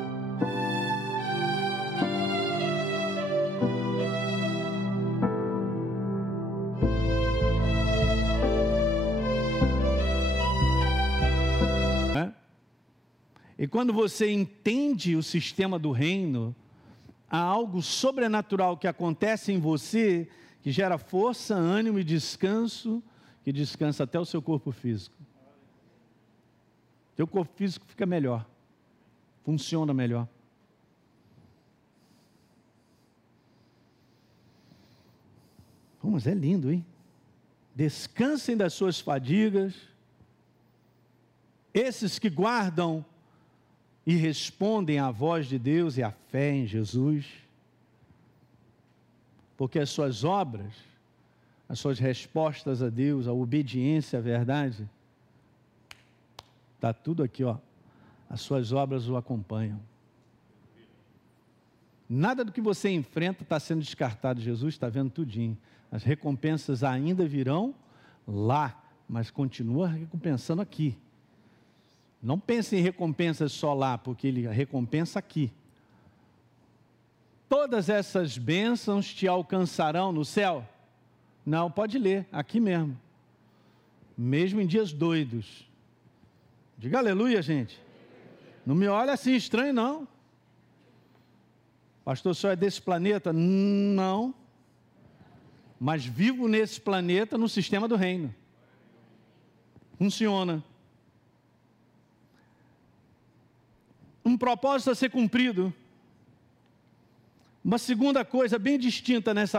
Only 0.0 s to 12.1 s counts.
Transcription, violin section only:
0.42 1.18 A5 medium
1.22 1.94 G5 medium
1.95 2.02 G5 medium
2.01 2.61 F5 medium
2.61 3.21 E5 medium
3.20 3.61 D5 medium
3.61 3.98 B4 medium
4.00 4.81 E5 medium
6.82 7.58 C5 medium
7.63 8.38 E5 medium
8.42 9.22 D5 medium
9.22 9.78 C5 medium
9.82 10.01 D5 medium
10.02 10.41 E5 medium
10.42 10.82 B5 medium
10.82 11.21 G5 medium
11.22 12.15 E5 medium

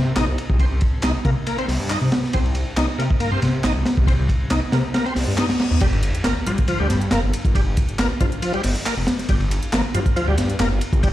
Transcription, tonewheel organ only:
0.17 0.25 D#4 medium
0.60 0.65 C4 medium
1.03 1.12 D#4 medium
1.25 1.30 A#3 medium
1.47 1.57 A#3 medium
1.58 1.66 C4 medium
1.90 1.99 D#4 medium
2.34 2.39 C4 medium
2.77 2.86 D#4 medium
2.99 3.04 A#3 medium
3.20 3.31 A#3 medium
3.32 3.40 C4 medium
3.64 3.73 D#4 medium
4.07 4.13 C4 medium
4.51 4.60 D#4 medium
4.73 4.78 A#3 medium
4.94 5.05 A#3 medium
5.06 5.14 C4 medium
5.38 5.47 D#4 medium
5.81 5.87 G3 medium
6.25 6.34 A#3 medium
6.47 6.52 F3 medium
6.68 6.79 F3 medium
6.80 6.88 G3 medium
7.12 7.21 A#3 medium
7.55 7.61 G3 medium
7.99 8.08 A#3 medium
8.21 8.26 F3 medium
8.42 8.53 F3 medium
8.54 8.62 G3 medium
8.86 8.95 A#3 medium
9.29 9.35 G3 medium
9.73 9.82 A#3 medium
9.94 10.00 F3 medium
10.16 10.27 F3 medium
10.28 10.36 G3 medium
10.60 10.69 A#3 medium
11.03 11.08 G3 medium

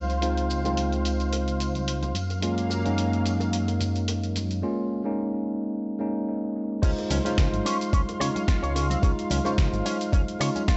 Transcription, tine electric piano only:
0.00 0.19 G#3 medium
0.00 0.19 C4 medium
0.00 0.19 D#4 medium
0.00 0.20 F4 medium
0.21 0.61 G#3 medium
0.21 0.61 C4 medium
0.21 0.61 D#4 medium
0.21 0.61 F4 medium
0.64 2.13 G#3 medium
0.64 2.13 C4 medium
0.64 2.14 D#4 medium
0.64 2.14 F4 medium
2.42 2.81 G#3 medium
2.42 2.81 A#3 medium
2.42 2.82 C#4 medium
2.42 2.82 F4 medium
2.84 4.59 G#3 medium
2.84 4.60 A#3 medium
2.84 4.60 C#4 medium
2.84 4.60 D#4 medium
4.62 5.02 G#3 medium
4.62 5.02 A#3 medium
4.62 5.02 C#4 medium
4.62 5.02 F4 medium
5.04 5.97 G#3 medium
5.04 5.98 A#3 medium
5.04 5.98 C#4 medium
5.04 5.98 D#4 medium
5.99 6.79 G#3 medium
5.99 6.79 A#3 medium
5.99 6.80 C#4 medium
5.99 6.80 D#4 medium
6.82 7.21 G#3 medium
6.82 7.22 D#4 medium
6.82 7.22 F4 medium
6.82 7.21 C5 medium
7.24 8.17 G#3 medium
7.24 8.18 D#4 medium
7.24 8.18 F4 medium
7.24 8.18 C5 medium
8.19 8.99 G#3 medium
8.19 9.00 D#4 medium
8.19 9.00 F4 medium
9.02 9.42 G#3 medium
9.02 9.42 D#4 medium
9.02 9.42 F4 medium
9.44 10.37 G#3 medium
9.44 10.38 D#4 medium
9.44 10.38 F4 medium
9.44 10.38 C5 medium
10.40 10.76 G#3 medium
10.40 10.76 D#4 medium
10.40 10.76 F4 medium

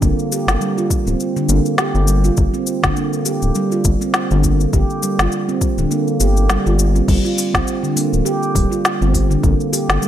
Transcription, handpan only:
0.02 0.31 A#3 medium
0.32 0.60 G4 medium
0.61 0.76 G3 medium
0.78 0.90 F4 medium
1.07 1.19 C4 medium
1.36 1.44 D3 medium
1.49 1.77 A#3 medium
1.79 2.07 G4 medium
2.08 2.23 G3 medium
2.24 2.37 F4 medium
2.54 2.66 C4 medium
2.83 2.91 D3 medium
2.96 3.25 A#3 medium
3.25 3.54 G4 medium
3.56 3.71 G3 medium
3.72 3.84 F4 medium
4.01 4.13 C4 medium
4.31 4.38 D3 medium
4.44 4.72 A#3 medium
4.74 5.01 G4 medium
5.03 5.18 G3 medium
5.19 5.31 F4 medium
5.49 5.61 C4 medium
5.78 5.86 D3 medium
5.91 6.19 A#3 medium
6.20 6.48 G4 medium
6.50 6.65 G3 medium
6.66 6.78 F4 medium
6.95 7.08 C4 medium
7.08 7.23 G3 medium
7.25 7.37 F4 medium
7.54 7.66 C4 medium
7.83 7.91 D3 medium
7.96 8.25 A#3 medium
8.25 8.54 G4 medium
8.55 8.70 G3 medium
8.72 8.84 F4 medium
9.01 9.14 C4 medium
9.30 9.38 D3 medium
9.43 9.72 A#3 medium
9.73 10.01 G4 medium
10.02 10.08 G3 medium

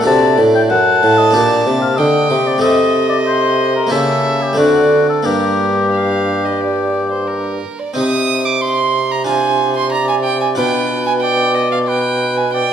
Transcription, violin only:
0.06 0.71 D5 medium
0.70 1.99 A5 medium
1.98 2.62 G5 medium
2.62 3.93 D#5 medium
3.91 4.59 E5 medium
4.57 5.25 D5 medium
5.25 5.85 A#4 soft
5.93 6.47 F5 medium
6.45 6.63 D#5 soft
6.61 7.11 D5 medium
7.12 7.29 C5 soft
7.28 7.81 A#4 soft
7.79 7.95 D5 soft
7.96 8.47 D#6 medium
8.45 8.63 D6 medium
8.61 9.13 C6 medium
9.11 9.26 A#5 medium
9.27 9.75 G#5 medium
9.77 9.92 C6 medium
9.92 10.08 A#5 medium
10.09 10.15 G#5 medium
10.24 10.40 G5 medium
10.41 10.48 G#5 medium
10.57 11.05 G5 medium
11.06 11.13 G#5 medium
11.21 11.56 G5 medium
11.55 11.71 D#5 medium
11.72 11.78 F5 medium
11.87 12.39 G5 medium
12.37 12.53 G#5 medium
12.53 12.73 G5 medium

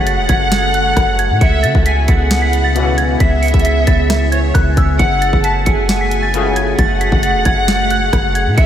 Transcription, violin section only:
0.00 1.37 F#5 loud
1.41 1.83 E5 loud
1.86 2.07 G#5 medium
2.08 3.16 F#5 loud
3.20 4.28 E5 loud
4.32 4.54 C#5 medium
4.99 5.41 F#5 loud
5.44 5.65 A5 medium
5.66 6.74 G#5 medium
6.79 8.54 F#5 loud
8.58 8.65 E5 loud

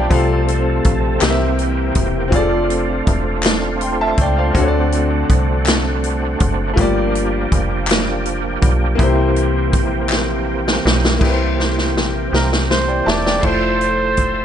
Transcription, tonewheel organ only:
0.00 1.18 F3 medium
0.10 1.20 A3 medium
0.10 6.72 C4 medium
0.10 1.21 A4 medium
1.21 2.31 E3 medium
1.21 2.31 A#3 medium
1.21 2.32 G4 medium
2.32 6.73 A3 medium
2.32 6.72 D4 medium
2.32 4.52 F4 medium
4.53 6.74 F#4 medium
6.76 8.96 F3 medium
6.76 11.16 A#3 medium
6.76 8.96 D4 medium
6.76 8.95 G4 medium
8.96 11.17 E3 medium
8.96 11.17 C4 medium
8.96 11.17 G4 medium
11.20 13.41 E3 medium
11.20 13.41 A#3 soft
11.20 13.41 C4 soft
11.20 13.40 G4 medium
13.40 14.45 F3 medium
13.40 14.45 A4 medium
13.40 14.45 C5 medium
13.40 14.45 E5 medium

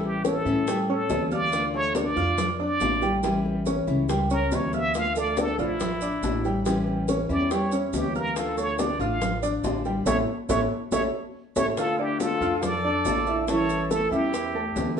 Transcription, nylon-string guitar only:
0.00 0.45 E3 medium
0.00 0.45 G3 medium
0.00 0.45 C#4 medium
0.00 0.44 E4 medium
0.45 0.66 G3 medium
0.45 0.67 C#4 medium
0.45 0.66 E4 medium
0.67 muted nylon-string guitar stroke medium
1.10 1.52 E3 soft
1.10 1.53 G3 medium
1.10 1.53 C#4 medium
1.10 1.53 E4 medium
1.52 2.16 D3 medium
1.52 2.18 A3 medium
1.52 2.17 D4 medium
1.52 2.15 F4 medium
2.16 2.37 A3 medium
2.16 2.38 D4 medium
2.16 2.37 F4 medium
2.38 muted nylon-string guitar stroke medium
2.81 3.23 D3 soft
2.81 3.23 A3 medium
2.81 3.24 D4 medium
2.81 3.24 F4 medium
3.23 3.87 E3 medium
3.23 3.87 G3 medium
3.23 3.87 C#4 medium
3.23 3.86 E4 medium
3.87 4.08 G3 medium
3.87 4.09 C#4 medium
3.87 4.08 E4 medium
4.09 muted nylon-string guitar stroke medium
4.51 4.94 E3 soft
4.51 4.94 G3 medium
4.51 4.94 C#4 medium
4.51 4.95 E4 medium
4.94 5.58 D3 medium
4.94 5.61 A3 medium
4.94 5.58 D4 medium
4.94 5.58 F4 medium
5.59 5.80 A3 medium
5.59 5.80 D4 medium
5.59 5.79 F4 medium
5.80 muted nylon-string guitar stroke medium
6.23 6.65 D3 medium
6.23 6.65 A3 medium
6.23 6.66 D4 medium
6.65 7.29 E3 medium
6.65 7.29 G3 medium
6.65 7.29 C#4 medium
6.65 7.28 E4 medium
7.29 7.50 G3 medium
7.29 7.50 C#4 medium
7.29 7.50 E4 medium
7.51 muted nylon-string guitar stroke medium
7.93 8.35 E3 medium
7.93 8.36 G3 medium
7.93 8.36 C#4 medium
7.93 8.36 E4 medium
8.36 8.99 D3 medium
8.36 9.02 A3 medium
8.36 9.00 D4 medium
8.36 8.98 F4 medium
9.00 9.21 A3 medium
9.00 9.21 D4 medium
9.00 9.20 F4 medium
9.21 muted nylon-string guitar stroke medium
9.63 10.06 D3 medium
9.63 10.05 A3 soft
9.63 10.06 D4 medium
9.63 10.06 F4 medium
10.06 10.20 A3 medium
10.06 10.20 C#4 loud
10.06 10.20 E4 loud
10.49 10.63 A3 medium
10.49 10.63 C#4 medium
10.49 10.63 E4 medium
10.92 11.06 A3 medium
10.92 11.06 C#4 loud
10.92 11.06 E4 medium
11.56 11.70 A3 medium
11.56 11.70 C#4 medium
11.56 11.70 E4 medium
11.77 12.40 D3 medium
11.77 12.43 A3 medium
11.77 12.41 D4 medium
11.77 12.40 F4 medium
12.41 12.62 A3 medium
12.41 12.62 D4 medium
12.41 12.62 F4 medium
12.63 muted nylon-string guitar stroke medium
13.04 13.47 D3 medium
13.04 13.47 A3 medium
13.04 13.48 D4 medium
13.04 13.48 F4 medium
13.47 14.11 E3 medium
13.47 14.11 G3 medium
13.47 14.11 C#4 medium
13.47 14.10 E4 medium
14.11 14.32 G3 medium
14.11 14.33 C#4 medium
14.11 14.32 E4 medium
14.33 muted nylon-string guitar stroke medium
14.75 14.99 E3 medium
14.75 14.99 G3 medium
14.75 14.99 C#4 medium
14.75 14.99 E4 medium

